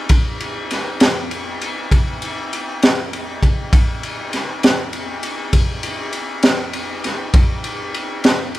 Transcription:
0.09 kick loud
0.09 ride medium
0.40 ride medium
0.71 snare soft
0.71 ride medium
1.00 snare loud
1.00 ride medium
1.31 ride medium
1.61 ride medium
1.91 kick medium
1.91 ride medium
2.22 ride medium
2.53 ride medium
2.82 snare loud
2.82 ride medium
3.13 ride medium
3.43 kick medium
3.43 ride medium
3.73 kick loud
3.73 ride medium
4.03 ride medium
4.33 snare soft
4.33 ride medium
4.63 snare loud
4.63 ride medium
4.93 ride medium
5.23 ride medium
5.53 kick medium
5.53 ride medium
5.83 ride medium
6.13 ride medium
6.43 snare loud
6.43 ride medium
6.73 ride medium
7.04 snare soft
7.04 ride medium
7.34 kick loud
7.34 ride medium
7.64 ride medium
7.94 ride medium
8.24 snare loud
8.24 ride medium
8.55 ride medium

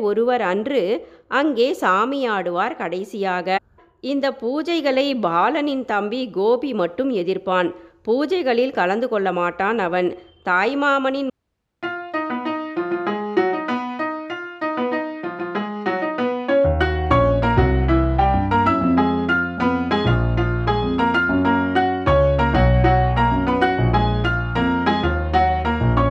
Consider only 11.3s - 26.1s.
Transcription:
11.83 12.08 F4 medium
11.83 12.08 F5 medium
12.14 12.26 D#4 medium
12.14 12.26 D#5 medium
12.30 12.42 B3 medium
12.30 12.42 B4 medium
12.45 12.70 D#4 medium
12.45 12.71 D#5 medium
12.76 12.89 F3 medium
12.76 12.89 F4 medium
12.91 13.04 F3 medium
12.91 13.04 F4 medium
13.07 13.32 G#3 medium
13.07 13.32 G#4 medium
13.37 13.50 F#3 medium
13.37 13.50 F#4 medium
13.53 13.66 D#4 medium
13.53 13.66 D#5 medium
13.68 13.94 B3 medium
13.68 13.94 B4 medium
13.99 14.25 D#4 medium
13.99 14.25 D#5 medium
14.30 14.56 F4 medium
14.30 14.56 F5 medium
14.61 14.74 D#4 medium
14.61 14.75 D#5 medium
14.77 14.90 B3 medium
14.77 14.90 B4 medium
14.92 15.18 D#4 medium
14.92 15.18 D#5 medium
15.23 15.36 F3 medium
15.23 15.37 F4 medium
15.39 15.52 F3 medium
15.39 15.52 F4 medium
15.55 15.80 G#3 medium
15.55 15.81 G#4 medium
15.86 15.99 F#3 medium
15.86 15.99 F#4 medium
16.02 16.14 D#4 medium
16.02 16.15 D#5 medium
16.18 16.43 B3 medium
16.18 16.43 B4 medium
16.48 16.61 C#4 medium
16.48 16.61 C#5 medium
16.64 17.07 D#2 loud
16.80 17.06 F#4 medium
16.80 17.05 F#5 medium
16.80 17.06 F#6 medium
17.10 17.54 A#1 medium
17.10 17.36 C#4 medium
17.10 17.36 C#5 medium
17.10 17.36 C#6 medium
17.42 17.55 A#3 medium
17.42 17.55 A#4 medium
17.42 17.55 A#5 medium
17.57 18.29 C2 loud
17.57 17.82 F#3 medium
17.57 17.83 F#4 medium
17.57 17.83 F#5 medium
17.88 18.14 E3 medium
17.88 18.14 E4 medium
17.88 18.14 E5 medium
18.18 18.44 G3 medium
18.18 18.44 G4 medium
18.18 18.45 G5 medium
18.34 18.63 G2 medium
18.51 18.64 A#3 medium
18.51 18.63 A#4 medium
18.51 18.64 A#5 medium
18.65 18.80 F#2 medium
18.65 18.91 E4 medium
18.65 18.92 E5 medium
18.65 18.92 E6 medium
18.81 19.53 F2 loud
18.97 19.22 G#3 medium
18.97 19.23 G#4 medium
18.97 19.23 G#5 medium
19.29 19.54 F4 medium
19.29 19.54 F5 medium
19.29 19.54 F6 medium
19.58 20.02 F2 medium
19.58 19.85 B3 medium
19.58 19.85 B4 medium
19.58 19.85 B5 medium
19.91 20.03 G#3 medium
19.91 20.03 G#4 medium
19.91 20.04 G#5 medium
20.05 20.77 A#1 medium
20.05 20.31 F3 medium
20.05 20.31 F4 medium
20.05 20.32 F5 medium
20.37 20.62 F3 medium
20.37 20.62 F4 medium
20.37 20.63 F5 medium
20.67 20.92 G#3 medium
20.67 20.93 G#4 medium
20.67 20.93 G#5 medium
20.82 21.26 F2 medium
20.98 21.11 A#3 medium
20.98 21.12 A#4 medium
20.98 21.12 A#5 medium
21.14 21.40 F4 medium
21.14 21.40 F5 medium
21.14 21.40 F6 medium
21.29 22.01 F#2 medium
21.45 21.70 A#3 medium
21.45 21.70 A#4 medium
21.45 21.70 A#5 medium
21.75 22.01 F#4 medium
21.75 22.02 F#5 medium
21.75 22.02 F#6 medium
22.06 22.50 C#2 medium
22.06 22.32 C#4 medium
22.06 22.33 C#5 medium
22.06 22.33 C#6 medium
22.38 22.51 A#3 medium
22.38 22.51 A#4 medium
22.38 22.51 A#5 medium
22.53 23.26 B1 loud
22.53 22.80 F#3 medium
22.53 22.80 F#4 medium
22.53 22.80 F#5 medium
22.84 23.10 F#3 medium
22.84 23.10 F#4 medium
22.84 23.10 F#5 medium
23.16 23.42 A#3 medium
23.16 23.42 A#4 medium
23.16 23.42 A#5 medium
23.31 23.75 F#2 medium
23.47 23.60 B3 medium
23.47 23.60 B4 medium
23.47 23.60 B5 medium
23.61 23.87 F#4 medium
23.61 23.87 F#5 medium
23.61 23.88 F#6 medium
23.78 24.50 A#1 medium
23.93 24.19 G#3 medium
23.93 24.19 G#4 medium
23.93 24.19 G#5 medium
24.24 24.50 F4 medium
24.24 24.50 F5 medium
24.24 24.50 F6 medium
24.55 24.99 F2 medium
24.55 24.81 A#3 medium
24.55 24.81 A#4 medium
24.55 24.81 A#5 medium
24.86 24.99 G#3 medium
24.86 24.99 G#4 medium
24.86 25.00 G#5 medium
25.03 25.75 D#2 loud
25.03 25.28 F3 medium
25.03 25.28 F4 medium
25.03 25.29 F5 medium
25.33 25.59 F#3 medium
25.33 25.59 F#4 medium
25.33 25.59 F#5 medium
25.65 25.90 A#3 medium
25.65 25.90 A#4 medium
25.65 25.90 A#5 medium
25.81 26.09 A#1 medium
25.97 26.09 C#4 medium
25.97 26.09 C#5 medium
25.97 26.09 C#6 medium

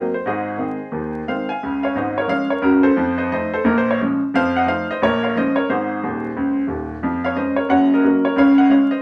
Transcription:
0.00 0.11 F#3 soft
0.00 0.11 A#3 soft
0.00 0.11 C4 soft
0.00 0.12 A#4 medium
0.00 0.12 C5 medium
0.00 0.14 D#5 medium
0.14 0.26 C5 medium
0.26 0.55 G#1 medium
0.26 0.54 G#2 medium
0.26 1.24 G#4 medium
0.26 1.24 C5 medium
0.26 1.28 D#5 medium
0.57 0.77 D#3 soft
0.57 0.77 G#3 soft
0.57 0.78 C4 soft
0.92 1.21 D#2 medium
0.92 1.21 D#3 medium
1.28 1.46 D#3 soft
1.28 1.46 G#3 soft
1.28 1.47 C4 soft
1.28 1.48 C5 medium
1.28 1.49 F5 medium
1.49 1.82 F5 medium
1.49 1.83 G#5 medium
1.63 1.90 C#2 medium
1.63 1.89 C#3 medium
1.83 1.95 C#5 medium
1.83 1.95 F5 medium
1.95 2.23 G#1 medium
1.95 2.22 G#2 medium
1.95 2.16 C5 medium
1.95 2.17 D#5 medium
2.18 2.30 A#4 medium
2.18 2.29 C#5 medium
2.27 2.47 F3 soft
2.27 2.47 G#3 soft
2.27 2.47 C#4 soft
2.27 2.49 C#5 medium
2.27 2.51 F5 loud
2.50 2.61 A#4 medium
2.50 2.63 C#5 medium
2.62 2.89 C#2 medium
2.62 2.90 C#3 medium
2.62 2.84 F#4 medium
2.62 2.84 A#4 medium
2.83 3.15 A4 medium
2.83 3.17 C5 medium
2.97 3.26 F2 medium
2.97 3.26 F3 medium
3.18 3.30 C5 medium
3.18 3.31 D#5 medium
3.32 3.50 F3 soft
3.32 3.51 A3 medium
3.32 3.51 D#4 medium
3.32 3.52 C5 medium
3.32 3.53 D#5 medium
3.54 3.65 A4 medium
3.54 3.65 C5 medium
3.64 3.93 A#1 medium
3.64 3.94 A#2 medium
3.64 3.76 A#4 medium
3.78 3.88 C5 medium
3.91 4.00 C#5 medium
4.01 4.20 F3 soft
4.01 4.19 G#3 medium
4.01 4.19 C#4 medium
4.34 4.62 F2 medium
4.34 4.62 F3 medium
4.34 4.55 C5 medium
4.34 4.55 F5 loud
4.56 4.68 D#5 medium
4.56 4.68 F#5 medium
4.66 4.85 F3 soft
4.66 4.85 A3 soft
4.66 4.86 D#4 medium
4.66 4.87 C5 medium
4.66 4.89 F5 loud
4.91 5.02 C5 medium
4.91 5.02 D#5 medium
5.02 5.30 A#1 medium
5.02 5.30 A#2 medium
5.02 5.22 A#4 medium
5.02 5.23 C#5 loud
5.23 5.35 C#5 medium
5.23 5.35 F5 medium
5.36 5.54 F3 medium
5.36 5.55 G#3 soft
5.36 5.55 C#4 medium
5.36 5.56 C5 medium
5.36 5.57 D#5 medium
5.56 5.68 A#4 medium
5.56 5.68 C#5 medium
5.69 5.96 G#1 medium
5.69 5.96 G#2 medium
5.69 6.67 G#4 medium
5.69 6.70 C5 medium
6.03 6.28 D#1 medium
6.03 6.28 D#2 medium
6.37 6.62 C#2 medium
6.67 6.93 D#1 medium
6.67 6.94 D#2 medium
7.03 7.32 F2 medium
7.03 7.32 F3 medium
7.24 7.37 C#5 medium
7.24 7.37 F5 medium
7.36 7.55 G#3 soft
7.36 7.55 C#4 soft
7.36 7.57 C5 medium
7.36 7.58 D#5 medium
7.56 7.69 A#4 medium
7.56 7.70 C#5 medium
7.69 7.99 F#1 medium
7.69 7.98 F#2 medium
7.69 7.91 C#5 medium
7.69 7.92 F#5 medium
7.94 8.25 A#4 medium
7.94 8.27 D#5 medium
8.04 8.23 F#3 medium
8.04 8.23 A#3 medium
8.04 8.23 C#4 soft
8.25 8.37 A#4 medium
8.25 8.38 C#5 medium
8.36 8.66 C#2 medium
8.36 8.66 C#3 medium
8.36 8.59 C#5 medium
8.36 8.60 F5 medium
8.58 8.71 D#5 medium
8.58 8.71 F#5 medium
8.69 8.89 G#3 soft
8.69 8.89 C#4 soft
8.69 8.92 C#5 medium
8.69 8.93 F5 medium
8.91 9.01 C5 medium
8.91 9.01 D#5 medium

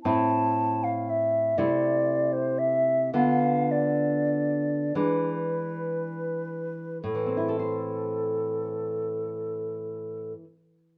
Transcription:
0.04 1.54 A2 soft
0.04 1.54 C4 soft
0.04 1.54 E4 soft
0.04 0.85 A5 medium
0.84 1.11 F5 soft
1.10 1.59 E5 soft
1.58 3.10 C3 soft
1.58 3.11 A3 soft
1.58 3.11 E4 soft
1.58 2.34 D5 soft
2.33 2.60 C5 soft
2.59 3.14 E5 medium
3.14 4.91 D3 soft
3.14 4.91 B3 soft
3.14 4.91 F4 soft
3.14 3.73 F5 medium
3.71 4.97 D5 soft
4.95 7.00 E3 soft
4.95 7.00 G#3 soft
4.95 7.00 D4 soft
4.95 7.03 B4 soft
7.04 10.33 A2 soft
7.04 10.33 A4 soft
7.15 10.44 E3 soft
7.26 10.56 C4 soft
7.37 7.59 E4 soft
7.48 10.78 A4 soft
7.59 10.89 C5 soft

